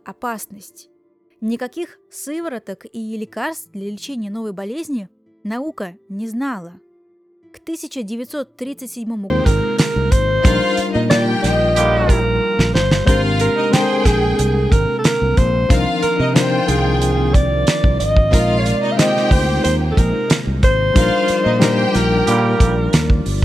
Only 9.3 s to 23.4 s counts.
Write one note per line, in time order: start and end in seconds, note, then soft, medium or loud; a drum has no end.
9.30 10.42 C3 medium
9.30 10.42 G#3 medium
9.30 10.47 G#3 medium
9.30 10.40 A#3 medium
9.30 10.46 C4 medium
9.30 10.42 D#4 medium
9.30 10.45 D#4 medium
9.30 10.46 F4 medium
9.30 9.42 G4 loud
9.30 10.47 G#4 medium
9.30 10.46 A#4 medium
9.30 9.47 C5 loud
9.30 9.42 G5 loud
9.45 9.59 G#1 loud
9.45 9.78 A#4 medium
9.45 kick medium
9.45 closed hi-hat medium
9.78 10.13 A#4 loud
9.78 snare loud
9.78 closed hi-hat medium
9.96 10.09 C2 loud
10.11 10.38 G#1 medium
10.11 10.83 C5 loud
10.11 kick medium
10.11 closed hi-hat medium
10.44 10.58 A#1 loud
10.44 13.05 F3 medium
10.44 10.85 G3 medium
10.44 13.05 G3 medium
10.44 10.85 D4 medium
10.44 10.86 D#4 medium
10.44 10.91 F4 loud
10.44 13.05 F4 medium
10.44 10.86 F4 medium
10.44 10.87 A#4 medium
10.44 10.91 F5 loud
10.44 kick loud
10.44 closed hi-hat medium
10.77 muted fingered electric bass stroke soft
10.77 closed hi-hat medium
10.93 11.34 A#2 loud
10.93 11.07 D#4 medium
10.93 11.07 D#5 medium
11.09 11.91 G3 medium
11.09 11.92 A#3 medium
11.09 11.92 D#4 medium
11.09 11.93 F4 medium
11.09 12.05 G4 loud
11.09 11.93 A#4 medium
11.09 11.25 D5 loud
11.09 12.05 G5 loud
11.09 snare loud
11.09 closed hi-hat medium
11.43 12.38 A#1 medium
11.43 12.11 D#5 loud
11.43 snare soft
11.43 closed hi-hat medium
11.76 12.23 D3 medium
11.76 12.23 G3 medium
11.76 12.23 A#3 medium
11.76 12.23 G4 loud
11.76 closed hi-hat loud
12.09 12.74 A#4 loud
12.09 kick medium
12.09 closed hi-hat medium
12.59 12.72 A#1 medium
12.59 snare medium
12.74 13.01 G1 medium
12.74 13.05 C5 medium
12.74 snare medium
12.91 snare loud
13.06 13.47 G#1 loud
13.06 15.68 C3 medium
13.06 13.47 G#3 medium
13.06 18.29 A#3 medium
13.06 13.48 C4 medium
13.06 13.48 D4 medium
13.06 13.54 F4 loud
13.06 13.49 G4 medium
13.06 13.49 A#4 medium
13.06 13.22 C5 loud
13.06 13.53 F5 loud
13.06 15.68 G5 loud
13.06 kick loud
13.06 closed hi-hat medium
13.39 13.75 A#4 loud
13.39 closed hi-hat medium
13.57 13.70 D#4 medium
13.57 13.70 D#5 loud
13.70 14.53 G#3 medium
13.70 14.54 C4 medium
13.70 14.55 D4 medium
13.70 14.68 G#4 loud
13.70 13.80 A4 medium
13.70 14.07 C5 loud
13.70 14.55 G5 medium
13.70 14.68 G5 loud
13.70 snare loud
13.70 closed hi-hat medium
13.81 14.59 A#4 medium
14.05 14.32 A#1 loud
14.05 14.73 G#4 loud
14.05 kick loud
14.05 snare soft
14.05 closed hi-hat medium
14.39 14.65 C2 loud
14.39 closed hi-hat loud
14.72 14.85 G#1 loud
14.72 14.98 A#4 loud
14.72 kick medium
14.72 closed hi-hat medium
14.99 15.06 A4 medium
15.04 15.39 A#4 loud
15.04 snare loud
15.04 closed hi-hat medium
15.22 15.34 C2 medium
15.37 15.64 A#1 medium
15.37 15.76 C5 loud
15.37 kick medium
15.37 closed hi-hat medium
15.69 15.83 C2 loud
15.69 18.30 D#3 medium
15.69 16.10 F3 medium
15.69 18.30 C4 medium
15.69 16.11 C4 medium
15.69 16.11 D4 medium
15.69 16.12 D#4 medium
15.69 18.30 F4 medium
15.69 16.17 F4 loud
15.69 16.12 A#4 medium
15.69 16.17 F5 loud
15.69 kick loud
15.69 closed hi-hat loud
16.02 16.36 A#4 loud
16.02 muted fingered electric bass stroke soft
16.02 closed hi-hat medium
16.19 16.59 C3 loud
16.19 16.32 D#4 medium
16.19 16.32 D#5 loud
16.35 17.17 F3 medium
16.35 17.17 C4 medium
16.35 17.18 D4 medium
16.35 17.18 D#4 medium
16.35 17.31 F4 loud
16.35 17.19 A#4 medium
16.35 16.70 C5 loud
16.35 17.31 G5 loud
16.35 snare loud
16.35 closed hi-hat loud
16.68 17.63 C2 medium
16.68 17.35 G#4 medium
16.68 closed hi-hat medium
17.02 closed hi-hat loud
17.34 17.99 D5 loud
17.34 kick loud
17.34 closed hi-hat medium
17.67 snare loud
17.67 closed hi-hat loud
17.84 17.97 C2 medium
17.84 kick loud
18.00 18.33 G#1 medium
18.00 18.60 D#5 loud
18.00 closed hi-hat medium
18.17 kick medium
18.31 18.72 A#1 loud
18.31 20.93 C3 medium
18.31 18.73 G#3 medium
18.31 20.93 G#3 medium
18.31 20.93 A#3 medium
18.31 18.73 C4 medium
18.31 20.93 D#4 medium
18.31 18.74 D#4 medium
18.31 18.79 F4 loud
18.31 18.74 F4 medium
18.31 18.75 A#4 medium
18.31 18.79 F5 loud
18.31 kick loud
18.31 closed hi-hat loud
18.59 18.67 C#5 medium
18.66 18.93 D5 loud
18.66 closed hi-hat medium
18.82 18.95 D#4 medium
18.82 18.96 D#5 loud
18.92 19.00 F5 medium
18.97 19.79 G#3 medium
18.97 19.80 C4 medium
18.97 19.80 D#4 medium
18.97 19.81 F4 medium
18.97 19.93 G4 loud
18.97 19.81 C5 medium
18.97 19.33 D#5 loud
18.97 19.93 G5 loud
18.97 snare loud
18.97 closed hi-hat loud
19.17 snare soft
19.31 19.58 D2 medium
19.31 19.63 C5 medium
19.31 kick loud
19.31 open hi-hat medium
19.64 19.91 D#2 loud
19.64 19.76 C5 medium
19.64 closed hi-hat loud
19.91 19.99 A4 medium
19.97 20.11 A#1 loud
19.97 20.36 A#4 medium
19.97 kick medium
19.97 closed hi-hat medium
20.30 snare loud
20.30 closed hi-hat loud
20.47 20.60 C2 medium
20.63 20.89 G#1 medium
20.63 21.97 C5 loud
20.63 kick medium
20.63 closed hi-hat medium
20.94 21.09 A#1 loud
20.94 23.45 F3 medium
20.94 21.36 G3 medium
20.94 23.45 G3 medium
20.94 21.36 D4 medium
20.94 21.36 D#4 medium
20.94 23.45 F4 medium
20.94 21.37 F4 medium
20.94 21.43 F4 loud
20.94 21.37 A#4 medium
20.94 23.45 D5 medium
20.94 21.43 F5 loud
20.94 kick loud
20.94 closed hi-hat loud
21.28 muted fingered electric bass stroke medium
21.28 closed hi-hat medium
21.45 21.85 A#2 loud
21.45 21.58 D#4 loud
21.45 21.58 D#5 medium
21.60 22.42 G3 medium
21.60 22.43 D4 medium
21.60 22.43 D#4 medium
21.60 22.44 F4 medium
21.60 22.56 G4 loud
21.60 22.44 A#4 loud
21.60 22.56 G5 loud
21.60 snare loud
21.60 closed hi-hat loud
21.95 22.21 A#1 loud
21.95 23.26 A#4 medium
21.95 snare soft
21.95 closed hi-hat medium
22.27 22.54 A#2 loud
22.27 22.74 D3 medium
22.27 22.74 G3 medium
22.27 22.74 A#3 medium
22.27 22.74 G4 medium
22.27 closed hi-hat loud
22.60 22.86 A#1 medium
22.60 kick loud
22.60 closed hi-hat medium
22.93 23.19 D#2 medium
22.93 snare loud
22.93 closed hi-hat loud
23.10 kick loud
23.26 23.39 G1 medium
23.26 open hi-hat medium